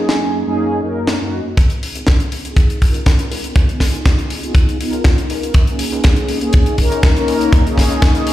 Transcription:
Already playing: F#2 A#3 C#4 D#4 G#4
0.09 snare
0.46 F#2 A#3 C#4 D#4 G#4
0.83 F#2 A#3 C#4 D#4 A#4
1.07 snare
1.21 F#2 A#3 C#4 D#4 F#4
1.57 C#2, kick, closed hi-hat
1.70 B3 D#4 F4 G#4, closed hi-hat
1.83 open hi-hat
1.95 G#1, closed hi-hat
2.07 kick, snare, closed hi-hat
2.20 closed hi-hat
2.32 open hi-hat
2.45 B3 D#4 F4 G#4, closed hi-hat
2.56 kick, closed hi-hat
2.70 closed hi-hat
2.82 kick, open hi-hat
2.94 C#2, closed hi-hat
3.06 kick, snare, closed hi-hat
3.19 closed hi-hat
3.31 C#2, open hi-hat
3.44 closed hi-hat
3.56 C#2, kick, closed hi-hat
3.68 B3 D#4 F4 G#4, closed hi-hat
3.80 kick, snare, open hi-hat
3.94 G#1, closed hi-hat
4.05 kick, snare, closed hi-hat
4.19 closed hi-hat
4.30 open hi-hat
4.43 B3 D#4 F4 G#4, closed hi-hat
4.55 kick, closed hi-hat
4.69 closed hi-hat
4.79 B3 D#4 F4 A#4, open hi-hat
4.93 C#2, closed hi-hat
5.04 kick, snare, closed hi-hat
5.18 closed hi-hat
5.30 C#2, open hi-hat
5.43 closed hi-hat
5.54 F#2, kick, closed hi-hat
5.67 A#3 C#4 D#4 G#4, closed hi-hat
5.79 open hi-hat
5.92 C#2, closed hi-hat
6.04 kick, snare, closed hi-hat
6.16 closed hi-hat
6.29 open hi-hat
6.41 A#3 C#4 D#4 G#4, closed hi-hat
6.53 kick, closed hi-hat
6.66 closed hi-hat
6.78 A#3 C#4 D#4 A#4, kick, open hi-hat
6.91 F#2, closed hi-hat
7.03 kick, snare, closed hi-hat
7.17 closed hi-hat
7.28 F#2, open hi-hat
7.41 closed hi-hat
7.53 F#2, kick, closed hi-hat
7.65 A#3 C#4 D#4 G#4, closed hi-hat
7.78 kick, snare, open hi-hat
7.91 C#2, closed hi-hat
8.02 kick, snare, closed hi-hat
8.15 closed hi-hat
8.27 open hi-hat

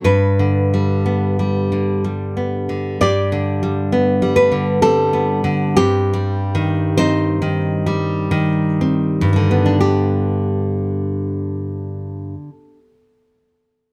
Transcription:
0.04 G2 D4 B4
0.39 D3
0.74 G3
1.06 B3
1.39 G3
1.72 D3
2.04 G3
2.37 B3
2.69 D3
3.01 G2 G4 D5
3.32 D3
3.63 G3
3.92 B3
4.22 G3
4.36 D4 B4
4.52 D3
4.82 G3 C4 A4
5.13 B3
5.44 D3
5.77 G2 C4 G4
6.13 G3
6.55 D#3
6.97 C4 D#4 C5
7.42 D#3
7.86 G3
8.31 D#3
8.81 C4
9.21 G2
9.33 D3 G3
9.51 B3
9.66 D4
9.81 G4

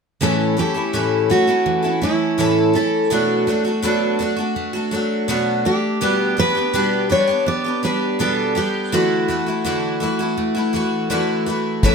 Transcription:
0.21 A2 E3 A3 C#4 E4 A4
0.57 E3 A3 C#4 E4 G4 A4
0.74 A3 C#4 E4 A4
0.93 A2 E3 A3 C#4 E4 A4
1.30 A3 C#4 E4 F#4 A4
1.47 A3 C#4 E4 A4
1.66 E3
1.83 A3 C#4 E4 A4
2.01 A3 C#4 E4 A4
2.38 A2 E3 A3 C#4 E4 A4
2.73 A3 C#4 E4 A4
3.10 B2 F#3 A3 D4 F#4
3.47 F#3 A3 D4 F#4
3.65 A3 D4 F#4
3.82 B2 F#3 A3 D4 F#4
4.19 F#3 A3 D4 F#4
4.37 A3 D4 F#4
4.56 A3
4.73 A3 D4 F#4
4.91 F#3 A3 D4 F#4
5.28 B2 F#3 A3 D4 F#4
5.65 A3 D4 G4
6.01 B2 G3 B3 D4 G4
6.37 G3 B3 D4 G4 B4
6.55 B3 D4 G4
6.73 B2 G3 B3 D4 G4
7.09 G3 B3 D4 G4 C#5
7.27 B3 D4 G4
7.46 B3 D5
7.64 B3 D4 G4
7.83 G3 B3 D4 G4 B4
8.19 B2 G3 B3 D4 G4 A4
8.55 G3 B3 D4 G4
8.92 D3 E3 A3 E4 F#4
9.28 E3 A3 E4 F#4
9.46 A3 E4 F#4
9.64 D3 E3 A3 E4 F#4
10.00 E3 A3 E4 F#4
10.19 A3 E4 F#4
10.38 A3
10.55 A3 E4 F#4
10.73 E3 A3 E4 F#4
11.10 D3 E3 A3 E4 F#4
11.46 E3 A3 E4 F#4
11.83 A2 E3 A3 C#4 E4 A4 B4, kick

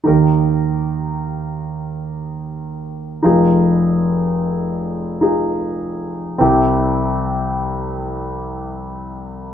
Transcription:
0.04 D#2 D#3 D#4 G4 A#4
3.23 F1 F2 D#4 F4 G#4
5.21 D#4 F4 G#4
6.38 C2 C3 C4 E4 G4

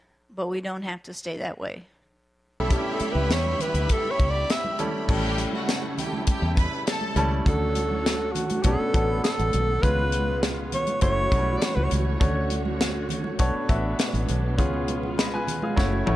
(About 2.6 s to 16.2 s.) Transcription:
Already playing: B1 D3 G3 A3 C#4 E4 G4 A4 E5 B5
2.70 G3 A3 B3 C#4 E4 G4 A4, kick, closed hi-hat
2.94 A4
2.99 muted fingered electric bass stroke, closed hi-hat, high conga
3.12 C#2 B4, high conga
3.30 E2 C#5, snare, closed hi-hat
3.46 high conga
3.59 B4, closed hi-hat, low conga
3.74 D2, closed hi-hat, high conga
3.89 A4, kick, closed hi-hat
4.05 muted conga
4.11 C#5
4.19 C#2, kick, closed hi-hat
4.30 D5
4.49 E5, snare, closed hi-hat, muted conga
4.65 high conga
4.79 G3 A3 C#4 E4 A4, closed hi-hat, low conga
5.08 A1 C#3 G3 A3 C#4 E4 G4 A4 G5, kick, crash, muted conga, low conga
5.24 muted conga
5.38 closed hi-hat, high conga
5.53 F#4 F#5, high conga
5.69 snare, closed hi-hat
5.84 muted conga
5.97 G4 G5, closed hi-hat, low conga
6.13 high conga
6.27 G4 G5, muted fingered electric bass stroke, kick, closed hi-hat, muted conga
6.42 E2
6.56 B4 B5, kick, closed hi-hat
6.87 A4 A5, snare, closed hi-hat, muted conga
7.01 high conga
7.16 C#2 G3 A3 C#4 E4 A4, closed hi-hat, low conga
7.46 D2 D3 F#3 A3 C#4 D4 F#4 A4 C#5, kick, closed hi-hat, low conga
7.75 closed hi-hat, high conga
7.91 high conga
8.06 snare, closed hi-hat, muted conga
8.32 F#4, closed hi-hat, low conga
8.49 closed hi-hat, high conga
8.63 B1 B2 D3 F#3 B3 C#4 D4 A4, kick, closed hi-hat, muted conga
8.80 muted fingered electric bass stroke, muted conga
8.94 A1 F#3 B3 C#4 D4 A4 F#5, kick, closed hi-hat
9.10 B5
9.24 A4 A5, snare, closed hi-hat, muted conga
9.38 A1 F#5, closed hi-hat, high conga
9.53 B1, closed hi-hat, low conga
9.82 C#2 G#3 B3 C#4 F4 B4, kick, closed hi-hat, muted conga, low conga
9.99 muted conga
10.12 closed hi-hat, high conga
10.28 high conga
10.43 snare, closed hi-hat
10.59 muted conga
10.72 C#5, closed hi-hat, low conga
10.87 closed hi-hat, high conga
11.01 F#1 E3 A3 C#4 E4 F#4 C#5, kick, closed hi-hat, muted conga
11.18 muted conga
11.31 B1 G3 C#4 E4 F#4 C#5, kick, closed hi-hat
11.37 A3
11.57 D5
11.61 C#5, snare, closed hi-hat
11.75 C#2 B4, muted conga, high conga
11.84 C#5
11.91 C#2, closed hi-hat, low conga
12.20 D2 D3 A3 C#4 D4 F#4 C#5, kick, closed hi-hat, low conga
12.50 closed hi-hat, high conga
12.65 high conga
12.79 snare, closed hi-hat, muted conga
13.09 closed hi-hat, low conga
13.24 high conga
13.39 B1 B2 B3 D4 F#4 A4 C#5, kick, closed hi-hat
13.55 muted fingered electric bass stroke
13.68 A1 B3 D4 F#4 A4 E5, kick, closed hi-hat
13.99 snare, closed hi-hat, muted conga
14.13 A1, closed hi-hat, muted conga, high conga
14.28 B1, closed hi-hat, low conga
14.58 C#2 G#3 B3 C#4 F4 G#4 C#5, kick, closed hi-hat, muted conga, low conga
14.74 muted conga
14.88 closed hi-hat, high conga
15.03 high conga
15.18 D#5 B5, snare, closed hi-hat, muted conga
15.34 B4 G#5, high conga
15.47 closed hi-hat, low conga
15.62 G#4 F5, high conga
15.76 F#1 E3 A3 C#4 E4 F#4 C#5, kick, snare, muted conga
15.93 muted conga
16.06 A1 A3 C#4 E4 F#4 C#5, high tom

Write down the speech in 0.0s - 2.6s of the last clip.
but we don't have to stay that way.